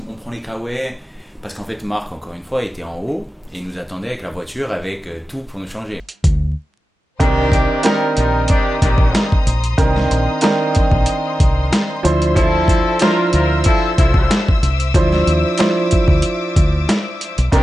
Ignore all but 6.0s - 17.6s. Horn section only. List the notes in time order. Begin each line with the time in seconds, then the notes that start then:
7.21 D#3 D4 G4
7.85 G3 D#4 A#4
8.17 G3 D#4 A#4
8.49 D#3 D4 G4
8.82 D#3 D4 G4
12.35 F3 E4 A4
13.01 F4 A#4
13.33 F4 A#4
13.65 F3 E4 A4
13.97 F3 E4 A4
17.53 D#3 D4 G4